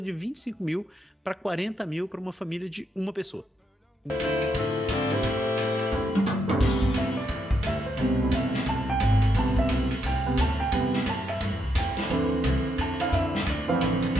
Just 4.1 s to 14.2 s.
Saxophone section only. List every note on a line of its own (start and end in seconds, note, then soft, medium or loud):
4.10 4.22 A3 medium
4.10 4.22 E4 medium
4.10 4.22 F4 medium
4.10 4.22 C5 medium
4.23 4.54 A3 medium
4.23 4.54 E4 medium
4.23 4.54 F4 medium
4.23 4.54 C5 medium
4.58 4.91 F3 medium
4.58 4.91 C4 medium
4.58 4.91 E4 medium
4.58 4.91 A4 medium
4.92 5.12 C4 medium
4.92 5.12 F4 medium
4.92 5.12 A4 medium
4.92 5.12 D5 medium
5.13 6.28 A3 medium
5.13 6.28 E4 medium
5.13 6.27 G4 medium
5.13 6.28 C5 medium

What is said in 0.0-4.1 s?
de 25 mil para 40 mil para uma família de uma pessoa.